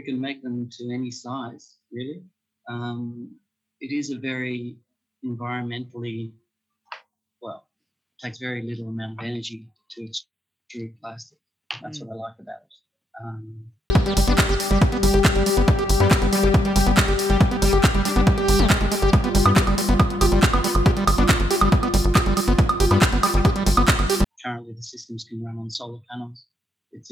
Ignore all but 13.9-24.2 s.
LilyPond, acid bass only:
\new Staff \with { instrumentName = "Acid bass" } { \clef bass \time 4/4 \tempo 4 = 139 r16 g16 g16 b16 g16 g'16 r16 g16 g16 b16 g16 g'16 r16 g16 g16 b16 | g16 g'16 r16 g16 g16 b16 g16 g'16 r16 g16 g16 b16 g16 g'16 r16 g16 | r16 b16 g16 g'16 r16 g16 g16 b16 g16 g'8 g16 aes16 aes16 aes16 g'16 | g16 b16 g16 r16 g'16 g16 g16 b16 g16 r16 g'16 g16 r16 b16 g16 r16 |
g'16 g16 g16 b16 g16 r16 g'16 g16 g16 b16 g16 r16 g'16 g16 g16 b16 | g16 r16 g'16 g16 g16 b16 g16 r16 g'16 g16 g16 b16 g16 r16 g'16 g16 | }